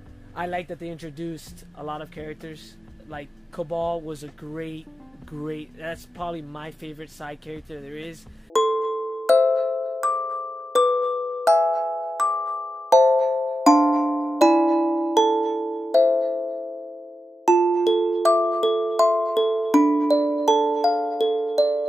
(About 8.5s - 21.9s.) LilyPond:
\new Staff \with { instrumentName = "Music box" } { \time 3/4 \key a \minor \tempo 4 = 81 << { c'''4 e'''4 d'''4 | d'''4 e'''4 d'''4 | a''4 c'''4 b''4 | a''2~ a''8 r8 |
a''4 d'''4 c'''4 | b''4 a''4. r8 | } \\ { a'4 <c'' e''>2 | b'4 <e'' gis''>2 | <c'' e''>4 <d' f'' a''>4 <e' d'' gis''>4 | a'4 <c'' e''>2 |
f'8 a'8 e''8 a'8 e''8 a'8 | d'8 d''8 a'8 f''8 a'8 d''8 | } >> }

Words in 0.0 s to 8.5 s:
I like that they introduced a lot of characters. Like Kabal was a great, great. That's probably my favorite side character there is,